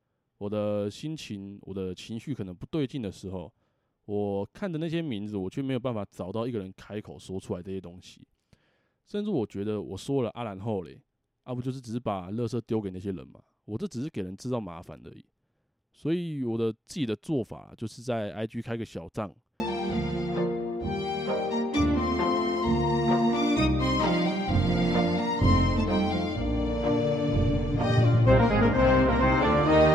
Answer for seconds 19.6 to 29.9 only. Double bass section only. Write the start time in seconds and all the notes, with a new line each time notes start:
19.91 D2
20.83 D#2
21.74 D#2
22.65 D2
23.57 C2
24.49 F1
25.42 F1
26.36 A#1
27.32 F1
28.27 C2
28.50 G#1
28.73 C2
29.20 C2
29.43 D2
29.66 D#2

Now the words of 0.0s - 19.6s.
我的心情、我的情绪可能不对劲的时候，我看的那些名字，我却没有办法找到一个人开口说出来这些东西。甚至我觉得我说了啊，然后嘞，啊不就是只是把垃圾丢给那些人嘛？我这只是给人制造麻烦而已。所以我的自己的做法就是在 IG 开个小账，